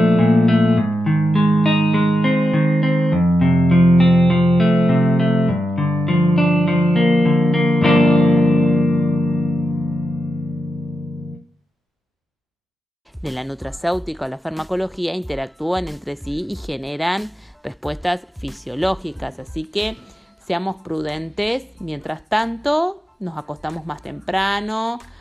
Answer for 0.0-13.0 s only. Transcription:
0, 0, Header, 1, 3, 480
1, 0, Start_track
1, 0, Key_signature, -2, "minor"
1, 0, Tempo, 588235
1, 628, Time_signature, 4, 2, 24, 8
1, 10648, End_track
2, 0, Start_track
2, 0, Title_t, "Pedal steel guitar"
2, 0, Program_c, 0, 26
2, 0, Note_on_c, 0, 57, 38
2, 0, Note_on_c, 0, 77, 42
2, 0, Note_on_c, 0, 82, 49
2, 590, Note_off_c, 0, 77, 0
2, 610, Note_off_c, 0, 82, 0
2, 611, Note_off_c, 0, 57, 0
2, 10648, End_track
3, 0, Start_track
3, 0, Title_t, "Clean electric guitar"
3, 0, Program_c, 1, 27
3, 0, Note_on_c, 1, 46, 46
3, 0, Note_on_c, 1, 53, 48
3, 0, Note_on_c, 1, 57, 45
3, 0, Note_on_c, 1, 62, 51
3, 143, Note_off_c, 1, 46, 0
3, 153, Note_on_c, 1, 46, 47
3, 384, Note_off_c, 1, 57, 0
3, 394, Note_on_c, 1, 57, 46
3, 629, Note_on_c, 1, 44, 46
3, 630, Note_off_c, 1, 46, 0
3, 630, Note_off_c, 1, 53, 0
3, 631, Note_off_c, 1, 57, 0
3, 632, Note_off_c, 1, 62, 0
3, 868, Note_on_c, 1, 51, 46
3, 1105, Note_on_c, 1, 56, 47
3, 1352, Note_on_c, 1, 63, 54
3, 1574, Note_off_c, 1, 56, 0
3, 1584, Note_on_c, 1, 56, 50
3, 1828, Note_off_c, 1, 44, 0
3, 1830, Note_on_c, 1, 60, 47
3, 2059, Note_off_c, 1, 51, 0
3, 2069, Note_on_c, 1, 51, 50
3, 2299, Note_off_c, 1, 60, 0
3, 2309, Note_on_c, 1, 60, 39
3, 2546, Note_off_c, 1, 56, 0
3, 2548, Note_off_c, 1, 51, 0
3, 2548, Note_off_c, 1, 60, 0
3, 2548, Note_on_c, 1, 41, 51
3, 2550, Note_off_c, 1, 63, 0
3, 2785, Note_on_c, 1, 48, 46
3, 3029, Note_on_c, 1, 53, 48
3, 3265, Note_on_c, 1, 60, 50
3, 3506, Note_off_c, 1, 53, 0
3, 3510, Note_on_c, 1, 53, 45
3, 3748, Note_off_c, 1, 41, 0
3, 3753, Note_on_c, 1, 57, 43
3, 3982, Note_off_c, 1, 48, 0
3, 3991, Note_on_c, 1, 48, 41
3, 4230, Note_off_c, 1, 57, 0
3, 4240, Note_on_c, 1, 57, 39
3, 4467, Note_off_c, 1, 60, 0
3, 4470, Note_off_c, 1, 48, 0
3, 4474, Note_off_c, 1, 57, 0
3, 4478, Note_on_c, 1, 43, 48
3, 4502, Note_off_c, 1, 53, 0
3, 4715, Note_on_c, 1, 50, 41
3, 4963, Note_on_c, 1, 53, 47
3, 5204, Note_on_c, 1, 62, 48
3, 5439, Note_off_c, 1, 53, 0
3, 5448, Note_on_c, 1, 53, 43
3, 5673, Note_off_c, 1, 43, 0
3, 5678, Note_on_c, 1, 58, 42
3, 5909, Note_off_c, 1, 50, 0
3, 5919, Note_on_c, 1, 50, 44
3, 6141, Note_off_c, 1, 58, 0
3, 6150, Note_on_c, 1, 58, 37
3, 6376, Note_off_c, 1, 50, 0
3, 6377, Note_on_c, 1, 43, 54
3, 6385, Note_on_c, 1, 50, 52
3, 6386, Note_off_c, 1, 53, 0
3, 6390, Note_off_c, 1, 58, 0
3, 6395, Note_on_c, 1, 53, 57
3, 6396, Note_off_c, 1, 62, 0
3, 6401, Note_on_c, 1, 58, 62
3, 6410, Note_on_c, 1, 62, 69
3, 9233, Note_off_c, 1, 43, 0
3, 9241, Note_off_c, 1, 50, 0
3, 9251, Note_off_c, 1, 53, 0
3, 9257, Note_off_c, 1, 58, 0
3, 9266, Note_off_c, 1, 62, 0
3, 10648, End_track
0, 0, End_of_file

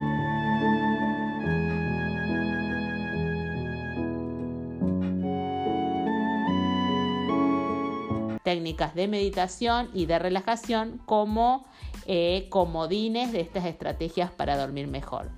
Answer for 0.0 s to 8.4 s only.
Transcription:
0, 0, Header, 1, 4, 480
1, 0, Start_track
1, 0, Key_signature, 3, "minor"
1, 0, Tempo, 840336
1, 828, Time_signature, 4, 2, 24, 8
1, 2753, Tempo, 820793
1, 4833, End_track
2, 0, Start_track
2, 0, Title_t, "Violin"
2, 0, Program_c, 0, 40
2, 0, Note_on_c, 0, 81, 62
2, 826, Note_off_c, 0, 81, 0
2, 830, Note_on_c, 0, 80, 49
2, 2249, Note_off_c, 0, 80, 0
2, 2998, Note_on_c, 0, 78, 51
2, 3482, Note_on_c, 0, 81, 50
2, 3491, Note_off_c, 0, 78, 0
2, 3719, Note_on_c, 0, 83, 56
2, 3728, Note_off_c, 0, 81, 0
2, 4197, Note_on_c, 0, 85, 50
2, 4205, Note_off_c, 0, 83, 0
2, 4675, Note_off_c, 0, 85, 0
2, 4833, End_track
3, 0, Start_track
3, 0, Title_t, "Cello"
3, 0, Program_c, 1, 42
3, 0, Note_on_c, 1, 57, 69
3, 822, Note_on_c, 1, 56, 60
3, 831, Note_off_c, 1, 57, 0
3, 2268, Note_off_c, 1, 56, 0
3, 2991, Note_on_c, 1, 54, 58
3, 3478, Note_on_c, 1, 57, 58
3, 3487, Note_off_c, 1, 54, 0
3, 3716, Note_on_c, 1, 59, 67
3, 3725, Note_off_c, 1, 57, 0
3, 4196, Note_on_c, 1, 61, 58
3, 4204, Note_off_c, 1, 59, 0
3, 4674, Note_off_c, 1, 61, 0
3, 4833, End_track
4, 0, Start_track
4, 0, Title_t, "Felt piano"
4, 0, Program_c, 2, 0
4, 0, Control_c, 2, 64, 127
4, 0, Note_on_c, 2, 38, 42
4, 0, Note_on_c, 2, 45, 38
4, 0, Note_on_c, 2, 50, 40
4, 0, Note_on_c, 2, 62, 35
4, 0, Note_on_c, 2, 64, 37
4, 0, Note_on_c, 2, 69, 39
4, 104, Note_off_c, 2, 45, 0
4, 104, Note_on_c, 2, 45, 35
4, 344, Note_off_c, 2, 62, 0
4, 344, Note_on_c, 2, 62, 33
4, 347, Note_off_c, 2, 64, 0
4, 347, Note_on_c, 2, 64, 31
4, 350, Note_off_c, 2, 69, 0
4, 350, Note_on_c, 2, 69, 39
4, 488, Note_off_c, 2, 45, 0
4, 562, Note_off_c, 2, 62, 0
4, 563, Note_off_c, 2, 64, 0
4, 565, Note_off_c, 2, 69, 0
4, 580, Note_on_c, 2, 62, 35
4, 803, Note_off_c, 2, 38, 0
4, 820, Note_on_c, 2, 40, 43
4, 824, Note_off_c, 2, 62, 0
4, 839, Control_c, 2, 64, 0
4, 844, Note_off_c, 2, 50, 0
4, 947, Control_c, 2, 64, 127
4, 1062, Note_on_c, 2, 47, 32
4, 1307, Note_on_c, 2, 59, 31
4, 1309, Note_on_c, 2, 64, 32
4, 1449, Note_off_c, 2, 47, 0
4, 1525, Note_off_c, 2, 59, 0
4, 1526, Note_off_c, 2, 64, 0
4, 1544, Note_on_c, 2, 59, 32
4, 1762, Note_off_c, 2, 40, 0
4, 1787, Note_on_c, 2, 40, 33
4, 1930, Note_off_c, 2, 59, 0
4, 2027, Note_on_c, 2, 47, 32
4, 2263, Note_on_c, 2, 59, 30
4, 2266, Note_on_c, 2, 64, 32
4, 2415, Note_off_c, 2, 47, 0
4, 2487, Note_off_c, 2, 59, 0
4, 2488, Note_off_c, 2, 64, 0
4, 2513, Note_on_c, 2, 59, 31
4, 2730, Note_off_c, 2, 40, 0
4, 2750, Note_on_c, 2, 42, 45
4, 2753, Note_off_c, 2, 59, 0
4, 2764, Control_c, 2, 64, 0
4, 2855, Control_c, 2, 64, 127
4, 2992, Note_on_c, 2, 49, 34
4, 3242, Note_on_c, 2, 57, 33
4, 3244, Note_on_c, 2, 61, 33
4, 3246, Note_on_c, 2, 64, 36
4, 3383, Note_off_c, 2, 49, 0
4, 3459, Note_off_c, 2, 57, 0
4, 3460, Note_off_c, 2, 61, 0
4, 3461, Note_off_c, 2, 64, 0
4, 3477, Note_on_c, 2, 57, 32
4, 3696, Note_off_c, 2, 42, 0
4, 3719, Note_on_c, 2, 42, 39
4, 3862, Note_off_c, 2, 57, 0
4, 3955, Note_on_c, 2, 49, 33
4, 4192, Note_on_c, 2, 57, 33
4, 4193, Note_on_c, 2, 61, 36
4, 4197, Note_on_c, 2, 64, 37
4, 4337, Note_off_c, 2, 49, 0
4, 4409, Note_off_c, 2, 57, 0
4, 4410, Note_off_c, 2, 61, 0
4, 4412, Note_off_c, 2, 64, 0
4, 4430, Note_on_c, 2, 57, 36
4, 4650, Note_off_c, 2, 42, 0
4, 4672, Note_off_c, 2, 57, 0
4, 4672, Note_on_c, 2, 45, 49
4, 4686, Control_c, 2, 64, 0
4, 4770, Control_c, 2, 64, 127
4, 4833, Note_off_c, 2, 45, 0
4, 4833, End_track
0, 0, End_of_file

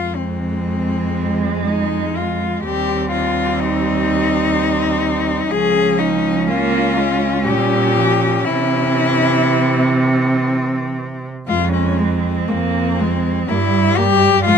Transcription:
0, 0, Header, 1, 5, 480
1, 0, Start_track
1, 0, Key_signature, -4, "minor"
1, 0, Tempo, 993377
1, 1280, Time_signature, 3, 2, 24, 8
1, 1280, Tempo, 963082
1, 3680, Tempo, 1000000
1, 7094, End_track
2, 0, Start_track
2, 0, Title_t, "Cello"
2, 0, Program_c, 0, 42
2, 0, Note_on_c, 0, 65, 72
2, 76, Note_on_c, 0, 60, 57
2, 83, Note_off_c, 0, 65, 0
2, 804, Note_on_c, 0, 63, 71
2, 811, Note_off_c, 0, 60, 0
2, 1050, Note_on_c, 0, 65, 62
2, 1057, Note_off_c, 0, 63, 0
2, 1273, Note_off_c, 0, 65, 0
2, 1276, Note_on_c, 0, 67, 77
2, 1509, Note_off_c, 0, 67, 0
2, 1512, Note_on_c, 0, 65, 75
2, 1755, Note_on_c, 0, 63, 85
2, 1762, Note_off_c, 0, 65, 0
2, 2708, Note_on_c, 0, 68, 92
2, 2715, Note_off_c, 0, 63, 0
2, 2946, Note_on_c, 0, 63, 77
2, 2953, Note_off_c, 0, 68, 0
2, 3188, Note_on_c, 0, 65, 74
2, 3195, Note_off_c, 0, 63, 0
2, 3674, Note_off_c, 0, 65, 0
2, 3677, Note_on_c, 0, 67, 87
2, 4151, Note_on_c, 0, 64, 80
2, 4159, Note_off_c, 0, 67, 0
2, 5121, Note_off_c, 0, 64, 0
2, 5608, Note_on_c, 0, 65, 82
2, 5720, Note_off_c, 0, 65, 0
2, 5727, Note_on_c, 0, 61, 69
2, 5845, Note_on_c, 0, 60, 72
2, 5852, Note_off_c, 0, 61, 0
2, 6571, Note_on_c, 0, 64, 84
2, 6578, Note_off_c, 0, 60, 0
2, 6805, Note_on_c, 0, 67, 101
2, 6812, Note_off_c, 0, 64, 0
2, 7034, Note_off_c, 0, 67, 0
2, 7037, Note_on_c, 0, 65, 108
2, 7094, Note_off_c, 0, 65, 0
2, 7094, End_track
3, 0, Start_track
3, 0, Title_t, "Cello"
3, 0, Program_c, 1, 42
3, 0, Note_on_c, 1, 56, 47
3, 1272, Note_on_c, 1, 60, 53
3, 1280, Note_off_c, 1, 56, 0
3, 2704, Note_off_c, 1, 60, 0
3, 2707, Note_on_c, 1, 61, 64
3, 4641, Note_on_c, 1, 60, 54
3, 4648, Note_off_c, 1, 61, 0
3, 5515, Note_off_c, 1, 60, 0
3, 5607, Note_on_c, 1, 56, 58
3, 5645, Note_off_c, 1, 56, 0
3, 5850, Note_on_c, 1, 56, 54
3, 5889, Note_off_c, 1, 56, 0
3, 6089, Note_on_c, 1, 56, 54
3, 6127, Note_off_c, 1, 56, 0
3, 6334, Note_on_c, 1, 56, 58
3, 6372, Note_off_c, 1, 56, 0
3, 6573, Note_on_c, 1, 58, 56
3, 6611, Note_off_c, 1, 58, 0
3, 6807, Note_on_c, 1, 58, 57
3, 6846, Note_off_c, 1, 58, 0
3, 7041, Note_on_c, 1, 56, 71
3, 7079, Note_off_c, 1, 56, 0
3, 7094, End_track
4, 0, Start_track
4, 0, Title_t, "Cello"
4, 0, Program_c, 2, 42
4, 331, Note_on_c, 2, 56, 64
4, 1284, Note_on_c, 2, 55, 59
4, 1291, Note_off_c, 2, 56, 0
4, 2701, Note_off_c, 2, 55, 0
4, 2704, Note_on_c, 2, 53, 65
4, 3187, Note_on_c, 2, 58, 82
4, 3195, Note_off_c, 2, 53, 0
4, 3434, Note_on_c, 2, 56, 64
4, 3442, Note_off_c, 2, 58, 0
4, 3679, Note_on_c, 2, 55, 65
4, 3686, Note_off_c, 2, 56, 0
4, 3912, Note_on_c, 2, 53, 55
4, 3919, Note_off_c, 2, 55, 0
4, 4149, Note_off_c, 2, 53, 0
4, 4152, Note_on_c, 2, 52, 55
4, 5347, Note_off_c, 2, 52, 0
4, 5610, Note_on_c, 2, 56, 64
4, 6090, Note_on_c, 2, 58, 72
4, 6097, Note_off_c, 2, 56, 0
4, 6336, Note_on_c, 2, 56, 69
4, 6344, Note_off_c, 2, 58, 0
4, 6570, Note_off_c, 2, 56, 0
4, 6573, Note_on_c, 2, 55, 75
4, 7042, Note_on_c, 2, 53, 77
4, 7050, Note_off_c, 2, 55, 0
4, 7094, Note_off_c, 2, 53, 0
4, 7094, End_track
5, 0, Start_track
5, 0, Title_t, "Cello"
5, 0, Program_c, 3, 42
5, 0, Note_on_c, 3, 41, 52
5, 1263, Note_off_c, 3, 41, 0
5, 1282, Note_on_c, 3, 39, 58
5, 2692, Note_off_c, 3, 39, 0
5, 2711, Note_on_c, 3, 37, 62
5, 3680, Note_on_c, 3, 46, 62
5, 3687, Note_off_c, 3, 37, 0
5, 4155, Note_on_c, 3, 48, 69
5, 4162, Note_off_c, 3, 46, 0
5, 5514, Note_off_c, 3, 48, 0
5, 5612, Note_on_c, 3, 41, 72
5, 6037, Note_off_c, 3, 41, 0
5, 6095, Note_on_c, 3, 41, 69
5, 6518, Note_off_c, 3, 41, 0
5, 6572, Note_on_c, 3, 43, 68
5, 6987, Note_off_c, 3, 43, 0
5, 7041, Note_on_c, 3, 44, 83
5, 7094, Note_off_c, 3, 44, 0
5, 7094, End_track
0, 0, End_of_file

